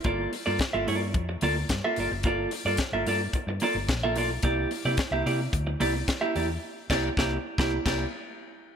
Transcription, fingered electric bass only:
X:1
M:4/4
L:1/16
Q:1/4=109
K:Gdor
V:1 name="Fingered electric bass" clef=bass
G,,,2 z G,, z G,,, G,,2 F,,2 D,,2 G,, z G,,, ^F,,, | G,,,2 z G,, z G,,, G,,2 z G,, z G,,, B,,,2 =B,,,2 | C,,2 z C, z C,, C,2 D,,2 C,,2 z2 E,,2 | z2 C,,2 C,,2 z C,,2 C,,2 z4 z |]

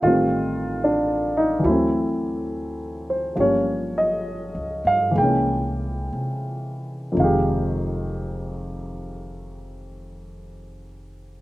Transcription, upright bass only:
X:1
M:4/4
L:1/8
Q:"Swing" 1/4=64
K:Fm
V:1 name="Upright bass" clef=bass
=A,,,4 =D,,4 | G,,,2- (3G,,, D,, G,, C,,2 C,2 | F,,,8 |]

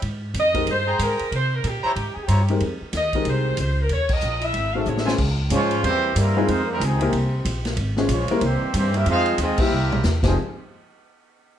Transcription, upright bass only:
X:1
M:4/4
L:1/8
Q:"Swing" 1/4=186
K:Ab
V:1 name="Upright bass" clef=bass
A,,2 F,,2 G,,2 A,, z | C,2 B,, z A,, z G,,2 | F,, z E,,2 C,,2 D,,2 | E,,2 B,,,2 A,,,2 =A,,,2 |
[K:Fm] D,,2 A,,2 =E,,2 G,,2 | F,,2 D,,2 C,,2 B,,,2 | A,,,2 B,,, z C,, z G,,2 | F,,2 E,, z C,,2 =E,, F,,, |
z8 |]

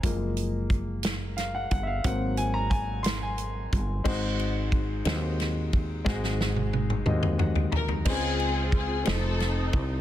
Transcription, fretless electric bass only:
X:1
M:6/8
L:1/8
Q:3/8=60
K:Abmix
V:1 name="Fretless electric bass" clef=bass
G,,,4- G,,, =G,,, | A,,,4- A,,, =G,,, | A,,,3 E,,3 | A,,,3 E,,3 |
D,,3 F,,,2 C,, |]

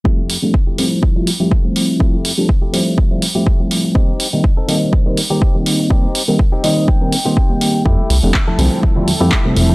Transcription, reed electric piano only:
X:1
M:4/4
L:1/16
Q:"Swing 16ths" 1/4=123
K:F
V:1 name="Reed electric piano"
[F,G,A,CE] z2 [F,G,A,CD] z2 [F,G,A,CE]3 [F,G,A,CE] z [F,G,A,CE] z [F,G,A,CE]3 | [F,G,A,CE] z2 [F,G,A,CD] z2 [F,G,A,CE]3 [F,G,A,CE] z [F,G,A,CE] z [F,G,A,CE]3 | [_E,G,B,C_E] z2 [E,G,B,CE] z2 [E,G,B,CE]3 [E,G,B,CE] z [E,G,B,CE] z [E,G,B,CE]3 | [_E,G,B,C_E] z2 [E,G,B,CE] z2 [E,G,B,CE]3 [E,G,B,CE] z [E,G,B,CE] z [E,G,B,CE]3 |
[F,G,A,CE] z2 [F,G,A,CD] z2 [F,G,A,CE]3 [F,G,A,CE] z [F,G,A,CE] z [F,G,A,CE]3 |]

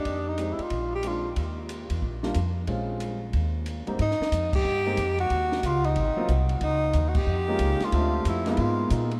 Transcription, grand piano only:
X:1
M:4/4
L:1/8
Q:"Swing" 1/4=183
K:Eb
V:1 name="Grand piano"
z2 [A,CEG] z3 [A,CDF] z | z4 z [G,B,DF] z2 | [A,C_DF]3 z4 [A,,G,B,CE] | [K:Ab] z4 z [A,B,CEG] z2 |
z4 z [_G,B,CEF] z2 | z4 z [A,B,DEF]3 | [=A,C=DF_f]3 [_A,B,_CE=F]3 [A,B,CEF] z |]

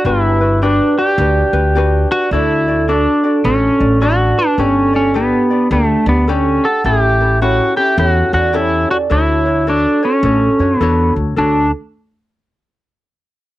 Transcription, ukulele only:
X:1
M:4/4
L:1/8
Q:"Swing" 1/4=106
K:D
V:1 name="Ukulele"
[DFGB] [DFB] [DFGB] [DFB] [DFGB] [DFB] [DFGB]2 | [DFAd] [DFd] [DFAd] [DFd] [DFAd] [DFd] [DFAd]2 | [DGAd] [DGd] [DGAd] [DGd] [DGAd] [DGd] [DGAd]2 | [CEGA] [CEA] [CEGA] [CEA] [CEGA] [CEA] [CEGA]2 |
[DFAc] [DFc] [DFAc] [DFc] [DFAc] [DFc] [DFAc]2 | [DFAc] z6 z |]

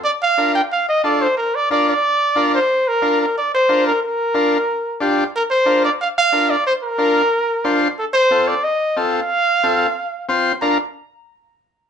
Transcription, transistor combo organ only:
X:1
M:4/4
L:1/8
Q:1/4=182
K:Bb
V:1 name="Transistor combo organ"
z2 [DFB] z3 [DFA] z | z2 [DFB] z3 [DFB] z | z2 [DFB] z3 [DFB] z | z2 [DFB] z3 [DFG] z |
z2 [DFB] z3 [DFB] z | z2 [DFB] z3 [DFc] z | z2 [CFA] z3 [CFA] z | z2 [CFA] z3 [CFc] z |
[DFB] z6 z |]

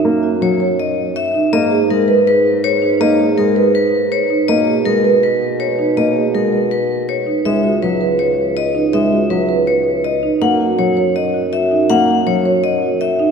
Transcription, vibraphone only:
X:1
M:4/4
L:1/8
Q:1/4=162
K:F#mix
V:1 name="Vibraphone"
z2 c z d z e z | d z A z B z c z | d z A z B z c z | d z A z B z c z |
d z A z B z c z | e z B z c z d z | e z B z c z d z | f z c z d z e z |
f z c z d z e z |]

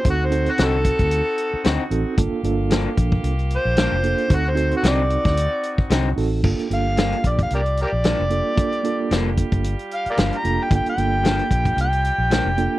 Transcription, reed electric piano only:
X:1
M:4/4
L:1/8
Q:"Swing 16ths" 1/4=113
K:Gm
V:1 name="Reed electric piano"
[CE^FA] [CEFA]3 z3 [CEFA] | [B,DFA] [B,DFA]3 z3 [B,DFA] | [CE^FA] [CEFA]3 z3 [CEFA] | [B,DFA] [B,DFA]3 z3 [B,DFA] |
[B,DFA] [B,DFA]3 z3 [B,DFA] | [B,DFA] [B,DFA]3 z3 [B,DFA] |]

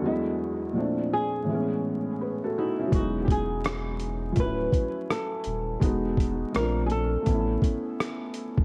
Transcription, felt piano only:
X:1
M:4/4
L:1/16
Q:"Swing 16ths" 1/4=83
K:E
V:1 name="Felt piano"
[=DF] z8 z3 [GB] [FA] [^DF] [CE]- | [CE] z12 z3 | z16 |]
V:2 name="Felt piano"
[E,,F,G,B,d]4 [^A,,^E,=A,=C=D]4 [=A,,=E,G,B,^C]8 | [F,G,B,D]8 [=F,^F,A,CE]8 | [G,B,DF]4 [A,=C=D^E]4 [A,B,^C=E]8 |]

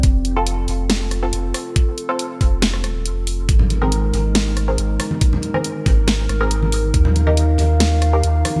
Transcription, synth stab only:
X:1
M:4/4
L:1/16
Q:1/4=139
K:Fdor
V:1 name="Synth stab"
z3 [CF=A]8 [CFA] z4 | z3 [CF=A]8 z4 z | z3 [CAB]8 [CAB] z4 | z3 [CAB]8 [CAB] z4 |
z3 [EGB]8 [EGB] z4 |]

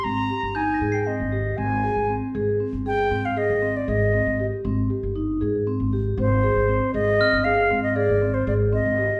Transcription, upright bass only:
X:1
M:9/8
L:1/16
Q:3/8=78
K:Ablyd
V:1 name="Upright bass" clef=bass
A,,,2 z G,,,3 A,,3 A,,,3 A,,,3 A,,,2 z | A,,,2 z G,,,3 A,,3 A,,,3 A,,,3 A,,,2 z | A,,,2 z G,,,3 A,,3 A,,,3 A,,,3 A,,,2 z | A,,,2 z G,,,3 A,,3 A,,,3 A,,,3 A,,,2 z |]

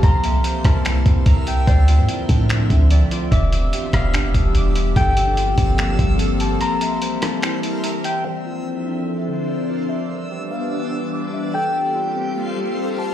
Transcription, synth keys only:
X:1
M:4/4
L:1/8
Q:1/4=146
K:Dm
V:1 name="Synth keys"
c' e c B E C b e | d F E D C D, d F | d' e' G =B, D E, d' e | A G F C B, G, A G |
c' e c B E C b e | d F E D C D, d F | d' e' G =B, D E, d' e | A G F C B, G, A G |]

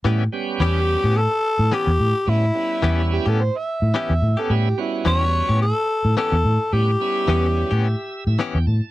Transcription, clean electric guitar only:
X:1
M:4/4
L:1/16
Q:"Swing 16ths" 1/4=108
K:Amix
V:1 name="Clean electric guitar"
[E,B,CG] z3 [E,B,CG] z2 [B,CG] z4 [E,B,CG] z3 | z4 [E,B,CG] z2 [B,CG] z4 [E,B,CG] z2 [B,CG] | z4 [E,B,CG] z2 [B,CG] z4 [E,B,CG] z3 | z4 [E,B,CG] z2 [B,CG] z4 [E,B,CG] z3 |]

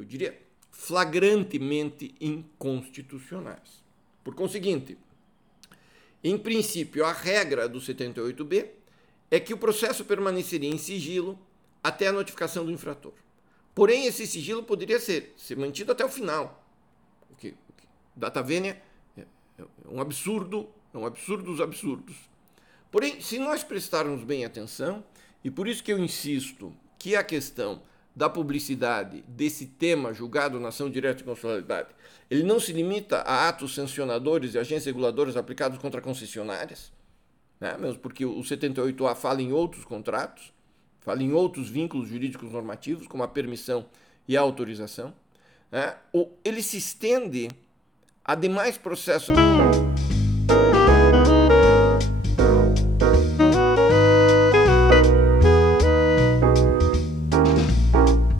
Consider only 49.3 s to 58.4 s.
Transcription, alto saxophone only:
X:1
M:4/4
L:1/8
Q:"Swing" 1/4=158
K:G#m
V:1 name="Alto saxophone"
E2 z4 A =G | G B, D A3 z2 | z4 z D F A | B3 G F B z2 |
G2 B3 z3 | z8 |]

